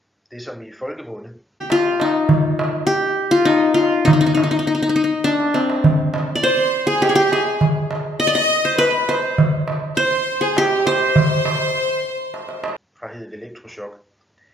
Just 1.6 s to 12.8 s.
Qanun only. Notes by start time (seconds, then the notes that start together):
Already playing: G4
1.72 F4
2.01 D#4
2.87 G4
3.31 F4
3.45 D#4
3.74 F4
4.05 D#4
4.13 D#4
4.21 D#4
4.26 D#4
4.35 D#4
4.43 D#4
4.51 D#4
4.59 D#4
4.67 D#4
4.75 D#4
4.83 D#4
4.89 D#4
4.96 D#4
5.04 D#4
5.24 D4
5.54 C4
6.35 D5
6.43 C5
6.87 G#4
7.02 G4
7.09 G#4
7.15 G4
7.33 G#4
8.20 D#5
8.27 D5
8.35 D#5
8.65 C5
8.78 B4
9.09 C5
9.97 C5
10.41 G#4
10.58 G4
10.87 C5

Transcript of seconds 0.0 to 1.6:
det som i folkemunde